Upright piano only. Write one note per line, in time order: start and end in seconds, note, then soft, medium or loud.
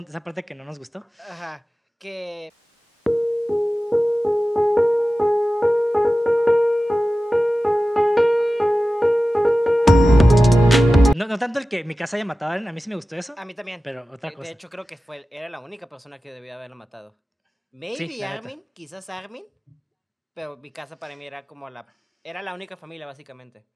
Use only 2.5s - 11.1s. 3.06 3.47 A#4 loud
3.49 3.89 G#4 medium
3.92 4.22 A#4 medium
4.24 4.54 G#4 medium
4.56 4.74 G#4 medium
4.77 5.17 A#4 loud
5.19 5.59 G#4 medium
5.62 5.93 A#4 medium
5.94 6.03 G#4 medium
6.05 6.23 A#4 medium
6.26 6.44 A#4 medium
6.47 6.87 A#4 loud
6.90 7.30 G#4 medium
7.32 7.63 A#4 medium
7.65 7.94 G#4 medium
7.96 8.14 G#4 medium
8.17 8.57 A#4 loud
8.60 9.00 G#4 medium
9.02 9.33 A#4 medium
9.35 9.43 G#4 medium
9.45 9.63 A#4 medium
9.66 9.84 A#4 medium
9.87 10.27 A#4 loud
10.30 10.70 G#4 medium
10.73 11.03 A#4 medium
11.05 11.13 G#4 medium